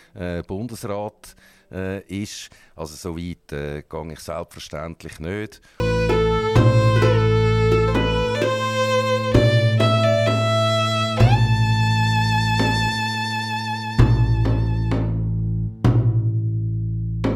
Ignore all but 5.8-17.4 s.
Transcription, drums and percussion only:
6.55 darbuka dum medium
6.55 frame drum medium
7.95 darbuka tek medium
7.95 frame drum medium
9.34 darbuka dum medium
9.34 frame drum medium
9.80 darbuka tek medium
9.80 frame drum medium
10.26 darbuka tek medium
10.26 frame drum medium
10.74 darbuka ka soft
11.20 frame drum medium
11.20 darbuka dum loud
12.14 darbuka ka soft
12.59 darbuka tek medium
12.59 frame drum medium
13.06 darbuka ka soft
13.53 darbuka ka soft
13.76 darbuka ka soft
13.99 darbuka dum medium
13.99 frame drum medium
14.45 darbuka tek medium
14.45 frame drum medium
14.91 darbuka tek medium
14.91 frame drum medium
15.39 darbuka ka soft
15.84 frame drum medium
15.84 darbuka dum medium
17.24 darbuka tek medium
17.24 frame drum medium

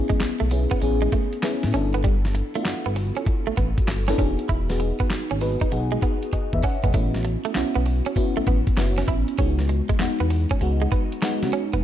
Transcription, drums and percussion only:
0.10 kick medium
0.10 closed hi-hat medium
0.20 snare loud
0.20 clap loud
0.20 closed hi-hat medium
0.51 closed hi-hat medium
0.71 kick medium
0.71 closed hi-hat medium
0.82 closed hi-hat medium
1.12 kick medium
1.12 closed hi-hat medium
1.33 closed hi-hat medium
1.43 snare loud
1.43 clap medium
1.43 closed hi-hat medium
1.63 snare medium
1.74 closed hi-hat medium
1.94 closed hi-hat medium
2.04 kick loud
2.04 closed hi-hat medium
2.25 snare medium
2.35 closed hi-hat medium
2.55 closed hi-hat medium
2.65 snare loud
2.65 clap loud
2.65 closed hi-hat medium
2.96 open hi-hat medium
3.17 closed hi-hat medium
3.26 kick loud
3.26 closed hi-hat medium
3.57 kick medium
3.57 closed hi-hat medium
3.78 kick medium
3.78 closed hi-hat soft
3.88 snare loud
3.88 clap medium
3.88 closed hi-hat medium
4.08 snare medium
4.18 kick medium
4.18 closed hi-hat medium
4.39 closed hi-hat medium
4.49 kick loud
4.49 closed hi-hat medium
4.70 snare medium
4.80 closed hi-hat medium
5.00 kick medium
5.00 closed hi-hat medium
5.10 snare loud
5.10 clap loud
5.10 closed hi-hat medium
5.41 open hi-hat medium
5.61 kick medium
5.61 closed hi-hat medium
5.72 closed hi-hat medium
6.02 kick medium
6.02 closed hi-hat medium
6.23 closed hi-hat medium
6.33 kick medium
6.33 closed hi-hat medium
6.53 kick medium
6.63 kick medium
6.63 open hi-hat medium
6.84 kick medium
6.84 closed hi-hat medium
6.94 kick loud
6.94 closed hi-hat medium
7.14 snare medium
7.25 closed hi-hat medium
7.45 closed hi-hat medium
7.55 snare loud
7.55 clap loud
7.55 closed hi-hat medium
7.86 open hi-hat medium
8.06 closed hi-hat medium
8.16 kick medium
8.16 closed hi-hat soft
8.47 kick medium
8.47 closed hi-hat medium
8.67 kick loud
8.67 closed hi-hat medium
8.77 snare loud
8.77 clap medium
8.77 closed hi-hat medium
8.98 snare medium
9.08 kick medium
9.08 closed hi-hat medium
9.28 closed hi-hat medium
9.38 kick loud
9.38 closed hi-hat medium
9.59 snare medium
9.69 closed hi-hat medium
9.89 kick medium
9.89 closed hi-hat medium
9.99 snare loud
9.99 clap loud
9.99 closed hi-hat medium
10.30 open hi-hat medium
10.51 kick medium
10.51 closed hi-hat medium
10.61 closed hi-hat medium
10.92 kick loud
10.92 closed hi-hat medium
11.12 closed hi-hat medium
11.22 snare loud
11.22 clap medium
11.22 closed hi-hat medium
11.43 snare medium
11.53 closed hi-hat medium
11.73 closed hi-hat medium

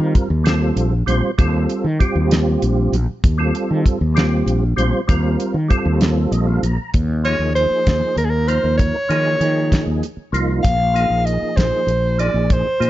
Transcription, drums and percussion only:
0.15 kick medium
0.15 closed hi-hat medium
0.46 snare medium
0.46 closed hi-hat medium
0.77 closed hi-hat medium
1.08 closed hi-hat medium
1.39 kick loud
1.39 closed hi-hat medium
1.69 closed hi-hat medium
2.00 kick medium
2.00 closed hi-hat medium
2.31 snare loud
2.31 closed hi-hat medium
2.62 closed hi-hat medium
2.93 closed hi-hat medium
3.24 kick loud
3.24 closed hi-hat medium
3.55 closed hi-hat medium
3.86 kick medium
3.86 closed hi-hat medium
4.17 snare loud
4.17 closed hi-hat medium
4.48 closed hi-hat medium
4.78 closed hi-hat medium
5.09 kick loud
5.09 closed hi-hat medium
5.40 closed hi-hat medium
5.70 kick medium
5.70 closed hi-hat medium
6.01 snare loud
6.01 closed hi-hat medium
6.32 closed hi-hat medium
6.63 closed hi-hat medium
6.94 kick medium
6.94 closed hi-hat medium
7.25 closed hi-hat soft
7.56 closed hi-hat medium
7.87 kick medium
7.87 snare medium
7.87 closed hi-hat medium
8.17 closed hi-hat medium
8.48 closed hi-hat medium
8.79 kick medium
8.79 closed hi-hat medium
9.10 closed hi-hat medium
9.41 closed hi-hat medium
9.72 kick medium
9.72 snare loud
9.72 closed hi-hat medium
10.03 closed hi-hat medium
10.34 closed hi-hat medium
10.65 kick loud
10.65 closed hi-hat medium
10.96 closed hi-hat medium
11.27 closed hi-hat soft
11.57 kick medium
11.57 snare loud
11.57 closed hi-hat medium
11.88 closed hi-hat soft
12.19 closed hi-hat medium
12.50 kick loud
12.50 closed hi-hat medium
12.82 closed hi-hat medium

